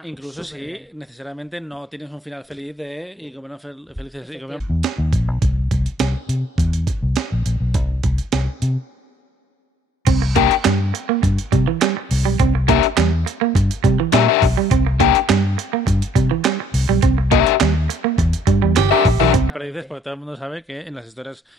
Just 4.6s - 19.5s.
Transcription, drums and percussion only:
4.83 snare medium
4.83 closed hi-hat medium
5.13 kick medium
5.13 closed hi-hat medium
5.42 kick loud
5.42 closed hi-hat medium
5.71 kick medium
5.71 closed hi-hat medium
5.86 closed hi-hat soft
5.99 snare loud
5.99 closed hi-hat medium
6.29 closed hi-hat medium
6.58 kick medium
6.58 closed hi-hat medium
6.73 closed hi-hat medium
6.87 kick medium
6.87 closed hi-hat medium
7.16 snare medium
7.16 closed hi-hat medium
7.46 closed hi-hat medium
7.74 kick loud
7.74 closed hi-hat medium
8.03 kick medium
8.03 closed hi-hat medium
8.18 closed hi-hat soft
8.32 snare medium
8.32 closed hi-hat medium
8.62 closed hi-hat medium
10.07 kick loud
10.07 closed hi-hat medium
10.07 crash loud
10.36 kick medium
10.36 closed hi-hat medium
10.51 closed hi-hat medium
10.64 snare loud
10.64 clap medium
10.64 closed hi-hat medium
10.95 closed hi-hat medium
11.23 kick medium
11.23 closed hi-hat medium
11.38 closed hi-hat medium
11.52 kick medium
11.52 closed hi-hat medium
11.81 snare loud
11.81 clap medium
11.81 closed hi-hat medium
12.11 open hi-hat medium
12.39 kick loud
12.39 closed hi-hat medium
12.69 kick medium
12.69 closed hi-hat medium
12.83 closed hi-hat soft
12.97 snare loud
12.97 clap medium
12.97 closed hi-hat medium
13.27 closed hi-hat medium
13.55 kick medium
13.55 closed hi-hat loud
13.71 closed hi-hat medium
13.84 kick loud
13.84 closed hi-hat medium
14.12 snare loud
14.12 clap medium
14.12 closed hi-hat medium
14.42 kick medium
14.42 open hi-hat medium
14.71 kick loud
14.71 closed hi-hat medium
15.00 kick medium
15.00 closed hi-hat medium
15.15 closed hi-hat medium
15.29 snare loud
15.29 clap loud
15.29 closed hi-hat medium
15.59 closed hi-hat medium
15.87 kick medium
15.87 closed hi-hat medium
16.02 closed hi-hat medium
16.16 kick medium
16.16 closed hi-hat medium
16.44 snare loud
16.44 clap medium
16.44 closed hi-hat medium
16.74 open hi-hat medium
17.02 kick loud
17.02 closed hi-hat medium
17.32 kick medium
17.32 closed hi-hat medium
17.46 closed hi-hat medium
17.60 snare loud
17.60 clap medium
17.60 closed hi-hat medium
17.90 closed hi-hat medium
18.18 kick medium
18.18 closed hi-hat medium
18.33 closed hi-hat medium
18.47 kick loud
18.47 closed hi-hat medium
18.76 snare loud
18.76 clap medium
18.76 closed hi-hat medium
19.05 kick medium
19.05 open hi-hat medium
19.34 kick loud
19.34 closed hi-hat medium

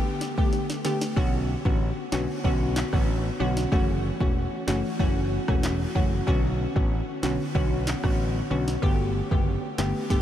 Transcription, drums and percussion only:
0.21 snare medium
0.38 kick medium
0.53 snare soft
0.70 snare medium
0.85 snare medium
1.01 snare medium
1.17 kick loud
1.65 kick loud
2.12 snare loud
2.12 clap medium
2.44 kick medium
2.76 snare loud
2.76 clap medium
2.93 kick medium
2.93 cross-stick medium
3.57 snare medium
3.72 kick loud
4.21 kick loud
4.68 snare loud
4.68 clap medium
5.00 kick medium
5.48 kick medium
5.48 cross-stick loud
5.63 snare loud
5.63 clap medium
5.96 kick medium
6.27 kick loud
6.76 kick loud
7.23 snare loud
7.23 clap medium
7.55 kick medium
7.87 snare loud
7.87 clap medium
8.04 kick medium
8.04 cross-stick loud
8.68 snare medium
8.83 kick loud
9.31 kick loud
9.78 snare loud
9.78 clap medium
10.10 kick medium
10.10 snare medium

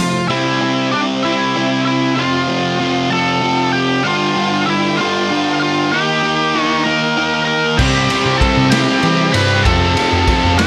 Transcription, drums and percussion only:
7.79 kick loud
7.79 crash loud
8.10 ride medium
8.41 kick medium
8.41 ride medium
8.72 snare loud
8.72 ride loud
9.03 ride medium
9.34 ride medium
9.65 kick loud
9.65 ride loud
9.97 ride medium
10.27 kick loud
10.27 ride loud
10.59 snare loud
10.59 ride loud

